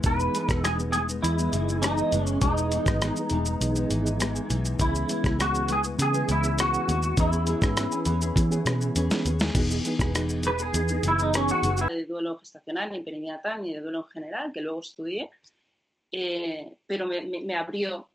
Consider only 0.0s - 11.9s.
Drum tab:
CC |----------------|----------------|----------------|----------------|
HH |x-x-x-x-x-x-x-x-|x-x-x-x-x-x-x-x-|x-x-x-x-x-x-x-x-|x-x-x-x-x-x-x-x-|
SH |xxxxxxxxxxxxxxxx|xxxxxxxxxxxxxxxx|xxxxxxxxxxxxxxxx|xxxxxxxxxxxxxxxx|
SD |---rr-------r---|---rr-------r---|---rr-------r---|---rr-----r--o-o|
BD |o--o------------|o--o------------|o--o------------|o--o----o-------|

CC |x---------------|
HH |x-x-x-x-x-x-x-x-|
SH |xxxxxxxxxxxxxxxx|
SD |---rr-------r---|
BD |o--o------------|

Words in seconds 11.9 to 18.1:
de duelo gestacional, ni perinatal, ni de duelo en general, que luego estudié. Eh, pero me, me, abrió